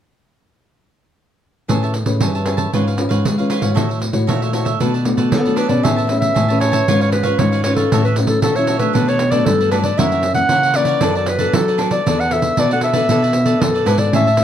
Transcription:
1.68 A2 A3 C#4 G#4 B4 C#5 E5 A5, pandeiro
1.83 C#5 E5 A5, pandeiro
1.94 muted cavaquinho stroke, pandeiro
2.05 A2 C#4 G#4 B4, pandeiro
2.21 G2 E3 G#4 C#5 E5 A5, pandeiro
2.35 C#5 E5 A5, pandeiro
2.46 C#4 G#4 B4 C#5 E5 A5, pandeiro
2.57 C#5 E5 A5, pandeiro
2.73 G#2 G#3 C#4 F4 B4 C#5 F5, pandeiro
2.87 B4 C#5 F5, pandeiro
2.97 C#4 F4 B4, muted cavaquinho stroke, pandeiro
3.09 G#2 B4 C#5 F5, pandeiro
3.25 G#3, pandeiro
3.38 C#4 F4 B4 C#5 F5, pandeiro
3.50 F4 B4 C#5 F5, pandeiro
3.61 G#2 E4 F#4 B4 C#5 F5, pandeiro
3.74 A2 A3 F#4 A4 C#5 E5, pandeiro
3.89 A4 C#5 E5, pandeiro
4.00 muted cavaquinho stroke, pandeiro
4.13 A2 E4 F#4 C#5, pandeiro
4.27 A#2 A3 F#4 A4 C#5 E5, pandeiro
4.42 A4 C#5 E5, pandeiro
4.52 E4 F#4 A4 C#5 E5, pandeiro
4.65 A4 C#5 E5, pandeiro
4.80 B2 A3 D4 F#4 A4 B4 D5, pandeiro
4.94 A4 B4 D5, pandeiro
5.05 A3 D4 F#4, muted cavaquinho stroke, pandeiro
5.17 B2 A4 B4 D5, pandeiro
5.32 F#3 B3 A4, pandeiro
5.45 A3 D4 F#4 A4 B4 D5, pandeiro
5.56 D4 A4 B4 D5, pandeiro
5.68 B2 C#4 G#4 A4 B4 D5, pandeiro
5.83 A2 A3 G#4 C#5 E5 A5, pandeiro
5.96 C#5 E5 A5, pandeiro
6.07 C#4 G#4 B4, muted cavaquinho stroke, pandeiro
6.20 E5, pandeiro
6.34 A2 E3 G#4 C#5 E5 A5, pandeiro
6.48 C#4 G#4 B4 C#5 E5 A5, pandeiro
6.60 G#4 C#5 E5 A5, pandeiro
6.72 C#5 E5 A5, pandeiro
6.88 G#2 G#3 C#4 F4 B4 C#5 F5, pandeiro
7.01 B4 C#5 F5, pandeiro
7.12 B4, muted cavaquinho stroke, pandeiro
7.23 C#4 F4 B4 C#5 F5, pandeiro
7.39 G#2 G#3 C#5, pandeiro
7.52 B4 C#5 F5, pandeiro
7.64 C#4 F4 B4 C#5 F5, pandeiro
7.76 A4 B4 C#5 F5, pandeiro
7.92 A2 F#3 C#4 E4 F#4 A4 C#5 E5, pandeiro
8.05 A4 B4 C#5 E5, pandeiro
8.16 F#3 C#4 E4, muted cavaquinho stroke, pandeiro
8.27 A4, pandeiro
8.42 A#2 F#4 A4 C#5 E5, pandeiro
8.56 F#3 C#4 E4 A4 C#5 E5, pandeiro
8.67 F#4 A4 C#5 E5, pandeiro
8.79 F#3 A3 D4 A4 B4 C#5 E5, pandeiro
8.93 B2 D4 A4 B4 D5, pandeiro
9.08 A4 B4 C#5 D5, pandeiro
9.19 muted cavaquinho stroke, pandeiro
9.31 F#3 A3 D4 A4 B4 D5, pandeiro
9.46 G2 A4, pandeiro
9.60 A4 B4 D5, pandeiro
9.71 F#3 A3 D4 A4 B4 D5, pandeiro
9.83 A4 B4 D5, pandeiro
9.98 F#2 E3 A#3 C#4 E4 A#4 C#5 E5 F#5, pandeiro
10.12 A#4 C#5 F#5, pandeiro
10.23 muted cavaquinho stroke, pandeiro
10.34 E3 A#3 C#4 F#5, pandeiro
10.49 C#3 E4 A#4 C#5 F#5, pandeiro
10.63 A#4 C#5 F#5, pandeiro
10.74 E3 A#3 C#4 E4 A#4 C#5 D5 F#5, pandeiro
10.85 A#4 C#5 F#5, pandeiro
11.01 F#2 F#3 B3 D4 A4 B4 D5, pandeiro
11.15 A4 B4 D5, pandeiro
11.26 B4, muted cavaquinho stroke, pandeiro
11.39 B3 D4 A4 B4 D5, pandeiro
11.53 F#3 A4, pandeiro
11.68 A4 B4 D5, pandeiro
11.78 B3 D4 A4 B4 D5, pandeiro
11.91 A4 B4 D5, pandeiro
12.06 E2 E3 B3 D4 E4 A4 B4 D5, pandeiro
12.20 A4 B4 D5 F#5, pandeiro
12.31 B3 D4 A4 E5, muted cavaquinho stroke, pandeiro
12.42 pandeiro
12.57 B2 E4 A4 B4 D5, pandeiro
12.71 B3 D4 A4 B4 D5 F#5, pandeiro
12.81 E4 A4 B4 D5 E5, pandeiro
12.93 B3 D4 A4 B4 D5, pandeiro
13.09 B2 E3 B3 D4 E4 A4 B4 D5, pandeiro
13.22 A4 B4 D5, pandeiro
13.33 muted cavaquinho stroke, pandeiro
13.45 B3 D4 A4 B4 D5, pandeiro
13.60 F#2 B2 A4, pandeiro
13.74 A4 B4 D5, pandeiro
13.86 G#2 B3 D4 E4 A4 B4 D5, pandeiro
13.97 A4 B4 D5, pandeiro
14.11 A2 G#3 C#4 E4 G#4 C#5 E5 A5, pandeiro
14.27 C#5 E5 A5, pandeiro
14.37 G#3 C#4 E4, muted cavaquinho stroke, pandeiro

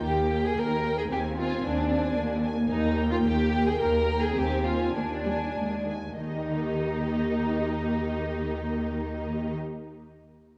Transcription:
Already playing: A#3 G5
0.03 D#2 G4
0.32 G5
0.46 G#4
0.56 D#2 A#4
0.83 G5
0.98 G#4
1.09 D#2 C4 G4 G#5
1.37 F4 G#5
1.63 D#2 D4
1.91 G#5
2.16 D#2 A#3
2.43 G#5
2.69 D#2 D#4
2.97 G5
3.11 F4
3.23 D#2 G4
3.53 G5
3.67 G#4
3.78 D#2 A#4
4.08 G5
4.22 G#4
4.36 D#2 C4 G4 G#5
4.64 F4 G#5
4.94 D#2 A#3 D4
5.24 G3 G#5
5.56 D#2 G#3
5.88 G#5
6.20 D#2 D#3 A#3 D#4 G4 D#5

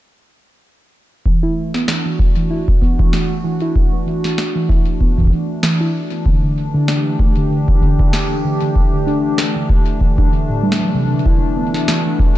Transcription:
1.26 E3, kick
1.38 A3
1.43 E4
1.74 B3 F#4, snare
1.79 D4
1.88 E3, snare
2.06 E3
2.19 kick
2.37 E3
2.51 E4
2.68 kick
2.82 B3, kick
2.99 E3, kick
3.13 E3, snare
3.44 E3
3.62 E4
3.76 kick
3.93 B3
4.07 E3
4.24 E3, snare
4.38 snare
4.56 E3
4.69 E4, kick
5.01 B3, kick
5.18 E3, kick
5.20 kick
5.25 kick
5.27 kick
5.30 E3, kick
5.63 E3, snare
5.81 E4
6.12 B3
6.26 D3, kick
6.43 D3
6.74 D3
6.79 G4
6.88 D4, snare
7.19 A3, kick
7.37 D3
7.51 D3
7.68 kick
7.82 D3, kick
7.99 D4, kick
8.13 snare
8.31 A3
8.44 D3
8.62 D3
8.76 kick
8.93 D3
9.07 D4
9.38 A3, snare
9.56 D3
9.69 D3, kick
10.01 D3, kick
10.18 D4, kick
10.32 D3
10.49 A2
10.63 G3
10.72 snare
10.81 F#3
10.94 C3
11.12 D3
11.26 E4, kick
11.57 B3
11.72 F#4, snare
11.88 E3, snare
12.06 E3
12.19 E3, kick

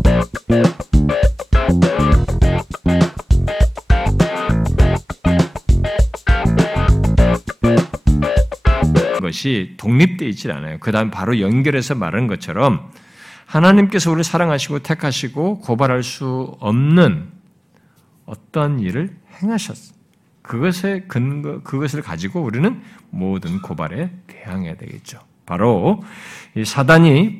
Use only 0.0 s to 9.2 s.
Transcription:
0.05 A#1 G#4 C5 D5, kick, closed hi-hat, shaker
0.21 muted overdriven electric guitar stroke, shaker
0.34 muted fingered electric bass stroke, muted overdriven electric guitar stroke, closed hi-hat, shaker
0.50 A#2 G#4 C5 D5, shaker
0.64 muted overdriven electric guitar stroke, snare, clap, closed hi-hat, shaker
0.80 muted fingered electric bass stroke, muted overdriven electric guitar stroke, shaker
0.93 D2, kick, closed hi-hat, shaker
1.09 G#4 C5 D5, shaker
1.23 muted overdriven electric guitar stroke, kick, closed hi-hat, shaker
1.39 muted overdriven electric guitar stroke, closed hi-hat, shaker
1.53 G#4 C5 E5, muted fingered electric bass stroke, kick, closed hi-hat
1.68 F2, muted overdriven electric guitar stroke, shaker
1.82 G4 B4 C#5, snare, clap, closed hi-hat, shaker
1.94 G#4 C5 D5
1.99 D2, shaker
2.12 D#1, muted overdriven electric guitar stroke, kick, open hi-hat, shaker
2.28 E1, muted overdriven electric guitar stroke, closed hi-hat, shaker
2.41 F1 G4 A4 D#5, kick, closed hi-hat, shaker
2.58 muted overdriven electric guitar stroke, shaker
2.70 muted fingered electric bass stroke, muted overdriven electric guitar stroke, closed hi-hat, shaker
2.86 F2 G4 A4 D#5, shaker
3.01 muted overdriven electric guitar stroke, snare, clap, closed hi-hat, shaker
3.17 muted fingered electric bass stroke, muted overdriven electric guitar stroke, shaker
3.31 F1, kick, closed hi-hat, shaker
3.47 G4 A4 D#5, shaker
3.60 muted overdriven electric guitar stroke, kick, closed hi-hat, shaker
3.75 muted overdriven electric guitar stroke, closed hi-hat, shaker
3.90 G4 A4 F5, muted fingered electric bass stroke, kick, closed hi-hat
4.06 G1, muted overdriven electric guitar stroke, shaker
4.20 G4 A4 D#5, snare, clap, closed hi-hat, shaker
4.36 shaker
4.49 A1, muted overdriven electric guitar stroke, closed hi-hat, shaker
4.65 E1, muted overdriven electric guitar stroke, shaker
4.78 F1 G4 A4 D#5, kick, closed hi-hat, shaker
4.96 muted overdriven electric guitar stroke, shaker
5.10 muted overdriven electric guitar stroke, muted fingered electric bass stroke, closed hi-hat, shaker
5.25 F2 G4 A4 D#5, shaker
5.39 muted overdriven electric guitar stroke, snare, clap, closed hi-hat, shaker
5.55 muted fingered electric bass stroke, muted overdriven electric guitar stroke, shaker
5.69 F1, kick, closed hi-hat, shaker
5.84 G4 A4 D#5, shaker
5.98 muted overdriven electric guitar stroke, kick, closed hi-hat, shaker
6.14 muted overdriven electric guitar stroke, closed hi-hat, shaker
6.27 G4 A4 F5, muted fingered electric bass stroke, kick, closed hi-hat
6.44 A1, muted overdriven electric guitar stroke, shaker
6.57 G4 A4 D#5, snare, clap, closed hi-hat, shaker
6.76 F1, shaker
6.87 G#1, muted overdriven electric guitar stroke, kick, closed hi-hat, shaker
7.04 A1, muted overdriven electric guitar stroke, closed hi-hat, shaker
7.17 A#1 G#4 C5 D5, kick, closed hi-hat, shaker
7.34 muted overdriven electric guitar stroke, shaker
7.47 muted fingered electric bass stroke, muted overdriven electric guitar stroke, closed hi-hat, shaker
7.63 A#2 G#4 C5 D5, shaker
7.77 muted overdriven electric guitar stroke, snare, clap, closed hi-hat, shaker
7.93 muted fingered electric bass stroke, muted overdriven electric guitar stroke, shaker
8.07 D2, kick, closed hi-hat, shaker
8.22 G#4 C5 D5, shaker
8.36 kick, closed hi-hat, shaker
8.52 muted overdriven electric guitar stroke, closed hi-hat, shaker
8.65 G#4 C5 E5, muted fingered electric bass stroke, kick, closed hi-hat
8.82 D#2, muted overdriven electric guitar stroke, shaker
8.95 G4 B4 C#5, snare, clap, closed hi-hat, shaker
9.07 G#4 C5 D5
9.14 shaker

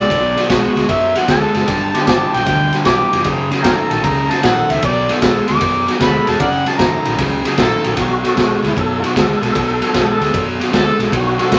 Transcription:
Already playing: B3 D4 A4 D5
0.10 B1 B2 F#3, kick, snare, ride
0.36 B2 F#3, snare, ride
0.49 B1 B2 G#3 B3 D4 F#4, kick, snare, ride
0.75 D2 B2 G#3, snare, ride
0.89 F#2 B2 F#3 E5, kick, snare, ride
1.15 B2 F#3 F#5, snare, ride
1.28 D2 B2 G#3 B3 D4 A4 A5, kick, snare, ride
1.54 F#1 B2 G#3, snare, ride
1.67 G1 G2 D3, kick, snare, ride
1.94 G2 D3 B3 F4 G4, snare, ride
2.07 G1 G2 E3 A5, kick, snare, ride
2.33 B1 G2 E3 G5, snare, ride
2.46 D2 G2 D3 G5, kick, snare, ride
2.72 G2 D3, snare, ride
2.85 B1 G2 E3 B3 F4 G4 D6, kick, snare, ride
3.12 F1 G2 E3, snare, ride
3.24 F#1 F#2 C#3, kick, snare, ride
3.51 F#2 C#3, snare, ride
3.63 F#1 F#2 D#3 A#3 E4 A4 F5 G5 A#5, kick, snare, ride
3.90 A#1 F#2 D#3 A5, snare, ride
4.04 C#2 F#2 C#3 A#5, kick, ride
4.30 F#2 C#3 A5, snare, ride
4.43 A#1 F#2 D#3 A#3 E4 A4 F#5, kick, snare, ride
4.69 C#2 F#2 D#3 E5, snare, ride
4.82 B1 B2 F#3 D5, kick, ride
5.09 B2 F#3 B3 D4 A4, snare, ride
5.22 B1 B2 G#3, kick, snare, ride
5.47 D2 B2 G#3 D6, snare, ride
5.61 F#2 B2 F#3, kick, snare, ride
5.87 B2 F#3, snare, ride
6.00 D2 B2 G#3 B3 D4 A4 B5, kick, snare, ride
6.27 E1 B2 G#3 A5, snare, ride
6.39 F#1 F#2 C#3 A#4 D5 F#5, kick, ride
6.66 F#2 C#3 A5, snare, ride
6.79 F#1 F#2 D#3 A3 A#3 E4 A#5, kick, snare, ride
7.05 A#1 F#2 D#3, snare, ride
7.18 C#2 F#2 C#3, kick, snare, ride
7.45 F#2 C#3, snare, ride
7.57 A#1 F#2 D#3 A#3 E4 A4, kick, snare, ride
7.83 A#1 F#2 D#3, snare, ride
7.97 B1 B2 F#3 F#4, kick, snare, ride
8.24 B2 F#3 B3 D4 A4, snare, ride
8.36 B1 B2 G#3, kick, snare, ride
8.62 D2 B2 G#3 E4, snare, ride
8.75 F#2 B2 F#3 A4, kick, ride
9.00 B2 F#3 F4
9.04 F#4, snare, ride
9.16 D2 B2 G#3 B3 D4 A4, kick, snare, ride
9.41 B1 B2 G#3, snare, ride
9.46 A4
9.55 B1 B2 F#3, kick, snare, ride
9.82 B2 F#3, snare, ride
9.94 B1 B2 G#3 B3 D4 A4, kick, snare, ride
10.20 D2 B2 G#3, snare, ride
10.33 F#2 B2 F#3, kick, ride
10.60 B2 F#3, snare, ride
10.72 D2 B2 G#3 B3 D4 A4, kick, snare, ride
10.99 B1 B2 G#3, snare, ride
11.12 B1 B2 F#3 F#4, kick, ride
11.38 B2 F#3 B3 D4 A4, snare, ride
11.51 B1 B2 G#3, kick, snare, ride

